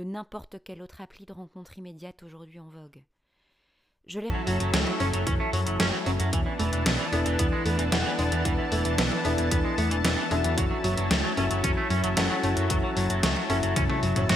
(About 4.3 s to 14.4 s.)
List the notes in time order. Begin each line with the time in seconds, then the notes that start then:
Already playing: E3 F#3 C#4 E4 A4
4.34 F#3
4.47 F#1 F#3, open hi-hat
4.60 F#1 F#3, closed hi-hat
4.74 C#2 F#3 A3, snare, closed hi-hat
4.87 F#3, snare
5.00 F#1 C#4, open hi-hat
5.13 F#1 F#3, closed hi-hat
5.27 F#1 E3 C#4, kick, closed hi-hat
5.40 A3
5.53 F#2 F#3, open hi-hat
5.66 F#1 F#3, closed hi-hat
5.80 F#1 A3 C#4, snare, closed hi-hat
5.93 F#3
6.06 F#1 F#3 C#4, open hi-hat
6.20 F#2 F#3, closed hi-hat
6.33 E1 E3 B3 D4 A5, kick, closed hi-hat
6.46 E3
6.59 E1 E3 A3, open hi-hat
6.73 E1 E3, closed hi-hat
6.86 B1 E3 B3, snare, closed hi-hat
6.99 E3
7.12 E1 E3 B3 D4 E4 A4 B4 E5, open hi-hat
7.26 E1 E3, closed hi-hat
7.39 E1 E3 B3, kick, closed hi-hat
7.52 G#3
7.66 E2 A3 B3, open hi-hat
7.79 E1 E3, closed hi-hat
7.92 E1 E3 B3 D4 E4 A4 B4 F#5, snare, closed hi-hat
8.05 E3
8.19 E1 G#3 D4, open hi-hat
8.32 E2 E3, closed hi-hat
8.45 E1 E3, kick, closed hi-hat
8.59 E3
8.72 E1 E3 A3, open hi-hat
8.85 E1 E3, closed hi-hat
8.98 B1 E3 B3, snare, closed hi-hat
9.12 E3, snare
9.25 E1 E3 B3 D4 E4 A4 B4 E5, open hi-hat
9.38 E1 E3, closed hi-hat
9.51 E1 E3 B3, kick, closed hi-hat
9.65 G#3
9.78 E2 A3 B3, open hi-hat
9.91 E1 E3, closed hi-hat
10.04 E1 E3 B3, snare, closed hi-hat
10.18 E3
10.31 E1 F#3 G#3 C#4 D4 E4 F#4 A4 E5, open hi-hat
10.44 E2 E3, closed hi-hat
10.58 F#1 E3 F#3 C#4 E4, kick, closed hi-hat
10.71 F#3
10.84 F#1 F#3, open hi-hat
10.97 F#1 F#3, closed hi-hat
11.11 C#2 F#3 A3, snare, closed hi-hat
11.24 F#3
11.37 F#1 F#3 C#4 E4 F#4 A4 E5, open hi-hat
11.51 F#1 F#3, closed hi-hat
11.64 F#1 E3 C#4, kick, closed hi-hat
11.77 A3
11.90 F#2 F#3 C#4, open hi-hat
12.04 F#1 F#3, closed hi-hat
12.17 F#1 F#3 A3 C#4 E4 F#4 A4 F#5, snare, closed hi-hat
12.30 F#3
12.43 F#1 A3 C#4, open hi-hat
12.57 F#2 F#3, closed hi-hat
12.70 F#1 E3 F#3, kick, closed hi-hat
12.83 F#3
12.97 F#1 F#3, open hi-hat
13.10 F#1 F#3, closed hi-hat
13.23 C#2 F#3 A3, snare, closed hi-hat
13.36 F#3, snare
13.50 F#1 F#3 C#4 E4 F#4 A4 E5, open hi-hat
13.63 F#1 F#3, closed hi-hat
13.76 F#1 E3 C#4, kick, closed hi-hat, high tom
13.90 A3, high tom
14.03 F#1 F#3, open hi-hat
14.16 F#1 F#3, closed hi-hat, mid tom
14.29 F#1 A3 F#4, snare, closed hi-hat, mid tom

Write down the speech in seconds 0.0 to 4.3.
n'importe quelle autre appli de rencontre immédiate aujourd'hui en vogue. Je les